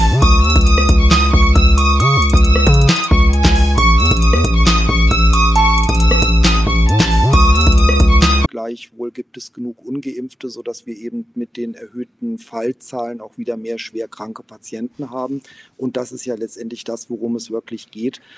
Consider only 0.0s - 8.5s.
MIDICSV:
0, 0, Header, 1, 5, 480
1, 0, Start_track
1, 0, Key_signature, 4, "minor"
1, 0, Tempo, 444444
1, 240, Time_signature, 4, 2, 24, 8
1, 9139, End_track
2, 0, Start_track
2, 0, Title_t, "Violin section"
2, 0, Program_c, 0, 48
2, 0, Note_on_c, 0, 81, 89
2, 212, Note_off_c, 0, 81, 0
2, 239, Note_on_c, 0, 87, 101
2, 455, Note_off_c, 0, 87, 0
2, 480, Note_on_c, 0, 88, 94
2, 696, Note_off_c, 0, 88, 0
2, 719, Note_on_c, 0, 87, 86
2, 1058, Note_off_c, 0, 87, 0
2, 1081, Note_on_c, 0, 85, 78
2, 1188, Note_off_c, 0, 85, 0
2, 1199, Note_on_c, 0, 87, 89
2, 1415, Note_off_c, 0, 87, 0
2, 1438, Note_on_c, 0, 85, 87
2, 1655, Note_off_c, 0, 85, 0
2, 1680, Note_on_c, 0, 88, 81
2, 1896, Note_off_c, 0, 88, 0
2, 1920, Note_on_c, 0, 87, 88
2, 2136, Note_off_c, 0, 87, 0
2, 2159, Note_on_c, 0, 85, 99
2, 2498, Note_off_c, 0, 85, 0
2, 2521, Note_on_c, 0, 87, 76
2, 2628, Note_off_c, 0, 87, 0
2, 2640, Note_on_c, 0, 88, 87
2, 3091, Note_off_c, 0, 88, 0
2, 3121, Note_on_c, 0, 87, 83
2, 3337, Note_off_c, 0, 87, 0
2, 3361, Note_on_c, 0, 85, 73
2, 3577, Note_off_c, 0, 85, 0
2, 3602, Note_on_c, 0, 80, 93
2, 4052, Note_off_c, 0, 80, 0
2, 4082, Note_on_c, 0, 85, 101
2, 4297, Note_off_c, 0, 85, 0
2, 4322, Note_on_c, 0, 88, 97
2, 4537, Note_off_c, 0, 88, 0
2, 4562, Note_on_c, 0, 87, 81
2, 4899, Note_off_c, 0, 87, 0
2, 4921, Note_on_c, 0, 85, 84
2, 5029, Note_off_c, 0, 85, 0
2, 5042, Note_on_c, 0, 87, 83
2, 5257, Note_off_c, 0, 87, 0
2, 5282, Note_on_c, 0, 85, 86
2, 5497, Note_off_c, 0, 85, 0
2, 5520, Note_on_c, 0, 88, 86
2, 5736, Note_off_c, 0, 88, 0
2, 5760, Note_on_c, 0, 87, 89
2, 5976, Note_off_c, 0, 87, 0
2, 6001, Note_on_c, 0, 85, 107
2, 6339, Note_off_c, 0, 85, 0
2, 6361, Note_on_c, 0, 87, 75
2, 6469, Note_off_c, 0, 87, 0
2, 6481, Note_on_c, 0, 88, 94
2, 6932, Note_off_c, 0, 88, 0
2, 6961, Note_on_c, 0, 87, 85
2, 7177, Note_off_c, 0, 87, 0
2, 7201, Note_on_c, 0, 85, 73
2, 7416, Note_off_c, 0, 85, 0
2, 7441, Note_on_c, 0, 81, 89
2, 7892, Note_off_c, 0, 81, 0
2, 7919, Note_on_c, 0, 87, 102
2, 8135, Note_off_c, 0, 87, 0
2, 8161, Note_on_c, 0, 88, 92
2, 8376, Note_off_c, 0, 88, 0
2, 8399, Note_on_c, 0, 87, 84
2, 8738, Note_off_c, 0, 87, 0
2, 8760, Note_on_c, 0, 85, 79
2, 8868, Note_off_c, 0, 85, 0
2, 8881, Note_on_c, 0, 87, 91
2, 9097, Note_off_c, 0, 87, 0
2, 9139, End_track
3, 0, Start_track
3, 0, Title_t, "Synth bell"
3, 0, Program_c, 1, 98
3, 238, Note_on_c, 1, 85, 99
3, 1156, Note_off_c, 1, 85, 0
3, 1200, Note_on_c, 1, 87, 87
3, 1651, Note_off_c, 1, 87, 0
3, 1679, Note_on_c, 1, 88, 81
3, 1907, Note_off_c, 1, 88, 0
3, 1918, Note_on_c, 1, 85, 86
3, 2147, Note_off_c, 1, 85, 0
3, 2159, Note_on_c, 1, 87, 93
3, 3556, Note_off_c, 1, 87, 0
3, 4082, Note_on_c, 1, 85, 109
3, 4998, Note_off_c, 1, 85, 0
3, 5042, Note_on_c, 1, 87, 92
3, 5492, Note_off_c, 1, 87, 0
3, 5521, Note_on_c, 1, 88, 80
3, 5749, Note_off_c, 1, 88, 0
3, 5761, Note_on_c, 1, 85, 85
3, 5989, Note_off_c, 1, 85, 0
3, 6001, Note_on_c, 1, 81, 105
3, 7878, Note_off_c, 1, 81, 0
3, 7921, Note_on_c, 1, 85, 102
3, 8837, Note_off_c, 1, 85, 0
3, 8880, Note_on_c, 1, 87, 86
3, 9139, Note_off_c, 1, 87, 0
3, 9139, End_track
4, 0, Start_track
4, 0, Title_t, "808-style bass"
4, 0, Program_c, 2, 38
4, 0, Note_on_c, 2, 33, 109
4, 120, Note_on_c, 2, 49, 100
4, 137, Note_off_c, 2, 33, 0
4, 234, Note_off_c, 2, 49, 0
4, 241, Note_on_c, 2, 37, 108
4, 481, Note_on_c, 2, 39, 96
4, 497, Note_off_c, 2, 37, 0
4, 595, Note_off_c, 2, 39, 0
4, 601, Note_on_c, 2, 37, 101
4, 946, Note_off_c, 2, 37, 0
4, 960, Note_on_c, 2, 37, 105
4, 1421, Note_off_c, 2, 37, 0
4, 1441, Note_on_c, 2, 37, 106
4, 1671, Note_off_c, 2, 37, 0
4, 1680, Note_on_c, 2, 37, 111
4, 2160, Note_on_c, 2, 49, 102
4, 2176, Note_off_c, 2, 37, 0
4, 2339, Note_on_c, 2, 37, 100
4, 2356, Note_off_c, 2, 49, 0
4, 2511, Note_off_c, 2, 37, 0
4, 2520, Note_on_c, 2, 37, 104
4, 2866, Note_off_c, 2, 37, 0
4, 2880, Note_on_c, 2, 49, 104
4, 3111, Note_off_c, 2, 49, 0
4, 3360, Note_on_c, 2, 37, 106
4, 3706, Note_off_c, 2, 37, 0
4, 3719, Note_on_c, 2, 37, 106
4, 4065, Note_off_c, 2, 37, 0
4, 4080, Note_on_c, 2, 33, 103
4, 4320, Note_on_c, 2, 40, 101
4, 4336, Note_off_c, 2, 33, 0
4, 4434, Note_off_c, 2, 40, 0
4, 4441, Note_on_c, 2, 33, 106
4, 4679, Note_on_c, 2, 40, 100
4, 4696, Note_off_c, 2, 33, 0
4, 4794, Note_off_c, 2, 40, 0
4, 4800, Note_on_c, 2, 33, 104
4, 5261, Note_off_c, 2, 33, 0
4, 5280, Note_on_c, 2, 33, 105
4, 5511, Note_off_c, 2, 33, 0
4, 5520, Note_on_c, 2, 33, 110
4, 6326, Note_off_c, 2, 33, 0
4, 6361, Note_on_c, 2, 33, 104
4, 6706, Note_off_c, 2, 33, 0
4, 6720, Note_on_c, 2, 33, 109
4, 7181, Note_off_c, 2, 33, 0
4, 7200, Note_on_c, 2, 33, 109
4, 7441, Note_on_c, 2, 45, 98
4, 7457, Note_off_c, 2, 33, 0
4, 7554, Note_off_c, 2, 45, 0
4, 7559, Note_on_c, 2, 33, 110
4, 7800, Note_on_c, 2, 49, 103
4, 7816, Note_off_c, 2, 33, 0
4, 7914, Note_off_c, 2, 49, 0
4, 7920, Note_on_c, 2, 37, 104
4, 8160, Note_on_c, 2, 39, 100
4, 8176, Note_off_c, 2, 37, 0
4, 8274, Note_off_c, 2, 39, 0
4, 8280, Note_on_c, 2, 37, 103
4, 8626, Note_off_c, 2, 37, 0
4, 8640, Note_on_c, 2, 37, 100
4, 9101, Note_off_c, 2, 37, 0
4, 9139, End_track
5, 0, Start_track
5, 0, Title_t, "Drums"
5, 0, Note_on_c, 9, 46, 86
5, 108, Note_off_c, 9, 46, 0
5, 240, Note_on_c, 9, 36, 121
5, 240, Note_on_c, 9, 42, 76
5, 348, Note_off_c, 9, 36, 0
5, 348, Note_off_c, 9, 42, 0
5, 480, Note_on_c, 9, 42, 39
5, 540, Note_off_c, 9, 42, 0
5, 540, Note_on_c, 9, 42, 49
5, 600, Note_off_c, 9, 42, 0
5, 600, Note_on_c, 9, 42, 57
5, 601, Note_on_c, 9, 36, 103
5, 660, Note_off_c, 9, 42, 0
5, 660, Note_on_c, 9, 42, 68
5, 709, Note_off_c, 9, 36, 0
5, 720, Note_off_c, 9, 42, 0
5, 720, Note_on_c, 9, 42, 88
5, 828, Note_off_c, 9, 42, 0
5, 840, Note_on_c, 9, 37, 91
5, 948, Note_off_c, 9, 37, 0
5, 960, Note_on_c, 9, 36, 98
5, 960, Note_on_c, 9, 42, 88
5, 1068, Note_off_c, 9, 36, 0
5, 1068, Note_off_c, 9, 42, 0
5, 1200, Note_on_c, 9, 38, 109
5, 1200, Note_on_c, 9, 42, 82
5, 1203, Note_on_c, 9, 39, 89
5, 1308, Note_off_c, 9, 38, 0
5, 1308, Note_off_c, 9, 42, 0
5, 1311, Note_off_c, 9, 39, 0
5, 1441, Note_on_c, 9, 36, 98
5, 1549, Note_off_c, 9, 36, 0
5, 1680, Note_on_c, 9, 36, 101
5, 1681, Note_on_c, 9, 42, 66
5, 1788, Note_off_c, 9, 36, 0
5, 1789, Note_off_c, 9, 42, 0
5, 1920, Note_on_c, 9, 42, 86
5, 2028, Note_off_c, 9, 42, 0
5, 2160, Note_on_c, 9, 42, 75
5, 2268, Note_off_c, 9, 42, 0
5, 2399, Note_on_c, 9, 42, 40
5, 2480, Note_off_c, 9, 42, 0
5, 2480, Note_on_c, 9, 42, 54
5, 2521, Note_on_c, 9, 36, 103
5, 2560, Note_off_c, 9, 42, 0
5, 2560, Note_on_c, 9, 42, 70
5, 2629, Note_off_c, 9, 36, 0
5, 2640, Note_off_c, 9, 42, 0
5, 2640, Note_on_c, 9, 42, 90
5, 2748, Note_off_c, 9, 42, 0
5, 2760, Note_on_c, 9, 37, 90
5, 2868, Note_off_c, 9, 37, 0
5, 2880, Note_on_c, 9, 36, 100
5, 2880, Note_on_c, 9, 42, 78
5, 2960, Note_off_c, 9, 42, 0
5, 2960, Note_on_c, 9, 42, 74
5, 2988, Note_off_c, 9, 36, 0
5, 3040, Note_off_c, 9, 42, 0
5, 3040, Note_on_c, 9, 42, 77
5, 3120, Note_off_c, 9, 42, 0
5, 3120, Note_on_c, 9, 38, 112
5, 3120, Note_on_c, 9, 42, 74
5, 3123, Note_on_c, 9, 39, 92
5, 3200, Note_off_c, 9, 42, 0
5, 3200, Note_on_c, 9, 42, 74
5, 3228, Note_off_c, 9, 38, 0
5, 3231, Note_off_c, 9, 39, 0
5, 3279, Note_off_c, 9, 42, 0
5, 3279, Note_on_c, 9, 42, 77
5, 3360, Note_on_c, 9, 36, 97
5, 3387, Note_off_c, 9, 42, 0
5, 3468, Note_off_c, 9, 36, 0
5, 3600, Note_on_c, 9, 42, 65
5, 3708, Note_off_c, 9, 42, 0
5, 3719, Note_on_c, 9, 36, 108
5, 3721, Note_on_c, 9, 38, 101
5, 3724, Note_on_c, 9, 39, 85
5, 3827, Note_off_c, 9, 36, 0
5, 3829, Note_off_c, 9, 38, 0
5, 3832, Note_off_c, 9, 39, 0
5, 3840, Note_on_c, 9, 46, 88
5, 3948, Note_off_c, 9, 46, 0
5, 4079, Note_on_c, 9, 42, 77
5, 4080, Note_on_c, 9, 36, 126
5, 4187, Note_off_c, 9, 42, 0
5, 4188, Note_off_c, 9, 36, 0
5, 4320, Note_on_c, 9, 42, 39
5, 4380, Note_off_c, 9, 42, 0
5, 4380, Note_on_c, 9, 42, 49
5, 4440, Note_off_c, 9, 42, 0
5, 4440, Note_on_c, 9, 42, 58
5, 4441, Note_on_c, 9, 36, 101
5, 4500, Note_off_c, 9, 42, 0
5, 4500, Note_on_c, 9, 42, 67
5, 4549, Note_off_c, 9, 36, 0
5, 4560, Note_off_c, 9, 42, 0
5, 4560, Note_on_c, 9, 42, 86
5, 4668, Note_off_c, 9, 42, 0
5, 4680, Note_on_c, 9, 37, 91
5, 4788, Note_off_c, 9, 37, 0
5, 4800, Note_on_c, 9, 36, 98
5, 4800, Note_on_c, 9, 42, 89
5, 4908, Note_off_c, 9, 36, 0
5, 4908, Note_off_c, 9, 42, 0
5, 5039, Note_on_c, 9, 42, 79
5, 5040, Note_on_c, 9, 38, 116
5, 5042, Note_on_c, 9, 39, 91
5, 5147, Note_off_c, 9, 42, 0
5, 5148, Note_off_c, 9, 38, 0
5, 5150, Note_off_c, 9, 39, 0
5, 5280, Note_on_c, 9, 36, 98
5, 5388, Note_off_c, 9, 36, 0
5, 5520, Note_on_c, 9, 36, 99
5, 5520, Note_on_c, 9, 42, 68
5, 5628, Note_off_c, 9, 36, 0
5, 5628, Note_off_c, 9, 42, 0
5, 5760, Note_on_c, 9, 42, 87
5, 5868, Note_off_c, 9, 42, 0
5, 6000, Note_on_c, 9, 42, 76
5, 6108, Note_off_c, 9, 42, 0
5, 6240, Note_on_c, 9, 42, 39
5, 6300, Note_off_c, 9, 42, 0
5, 6300, Note_on_c, 9, 42, 49
5, 6361, Note_off_c, 9, 42, 0
5, 6361, Note_on_c, 9, 36, 105
5, 6361, Note_on_c, 9, 42, 61
5, 6421, Note_off_c, 9, 42, 0
5, 6421, Note_on_c, 9, 42, 70
5, 6469, Note_off_c, 9, 36, 0
5, 6481, Note_off_c, 9, 42, 0
5, 6481, Note_on_c, 9, 42, 90
5, 6589, Note_off_c, 9, 42, 0
5, 6601, Note_on_c, 9, 37, 93
5, 6709, Note_off_c, 9, 37, 0
5, 6720, Note_on_c, 9, 36, 99
5, 6720, Note_on_c, 9, 42, 88
5, 6828, Note_off_c, 9, 36, 0
5, 6828, Note_off_c, 9, 42, 0
5, 6960, Note_on_c, 9, 38, 114
5, 6960, Note_on_c, 9, 42, 82
5, 6963, Note_on_c, 9, 39, 92
5, 7068, Note_off_c, 9, 38, 0
5, 7068, Note_off_c, 9, 42, 0
5, 7071, Note_off_c, 9, 39, 0
5, 7201, Note_on_c, 9, 36, 98
5, 7309, Note_off_c, 9, 36, 0
5, 7440, Note_on_c, 9, 42, 69
5, 7548, Note_off_c, 9, 42, 0
5, 7559, Note_on_c, 9, 36, 105
5, 7560, Note_on_c, 9, 38, 104
5, 7560, Note_on_c, 9, 42, 42
5, 7563, Note_on_c, 9, 39, 83
5, 7667, Note_off_c, 9, 36, 0
5, 7668, Note_off_c, 9, 38, 0
5, 7668, Note_off_c, 9, 42, 0
5, 7671, Note_off_c, 9, 39, 0
5, 7680, Note_on_c, 9, 46, 85
5, 7788, Note_off_c, 9, 46, 0
5, 7919, Note_on_c, 9, 42, 74
5, 7920, Note_on_c, 9, 36, 122
5, 8027, Note_off_c, 9, 42, 0
5, 8028, Note_off_c, 9, 36, 0
5, 8160, Note_on_c, 9, 42, 41
5, 8220, Note_off_c, 9, 42, 0
5, 8220, Note_on_c, 9, 42, 49
5, 8279, Note_off_c, 9, 42, 0
5, 8279, Note_on_c, 9, 42, 57
5, 8280, Note_on_c, 9, 36, 105
5, 8340, Note_off_c, 9, 42, 0
5, 8340, Note_on_c, 9, 42, 68
5, 8388, Note_off_c, 9, 36, 0
5, 8400, Note_off_c, 9, 42, 0
5, 8400, Note_on_c, 9, 42, 90
5, 8508, Note_off_c, 9, 42, 0
5, 8520, Note_on_c, 9, 37, 92
5, 8628, Note_off_c, 9, 37, 0
5, 8639, Note_on_c, 9, 42, 89
5, 8640, Note_on_c, 9, 36, 101
5, 8747, Note_off_c, 9, 42, 0
5, 8748, Note_off_c, 9, 36, 0
5, 8880, Note_on_c, 9, 38, 115
5, 8880, Note_on_c, 9, 42, 82
5, 8883, Note_on_c, 9, 39, 90
5, 8988, Note_off_c, 9, 38, 0
5, 8988, Note_off_c, 9, 42, 0
5, 8991, Note_off_c, 9, 39, 0
5, 9139, End_track
0, 0, End_of_file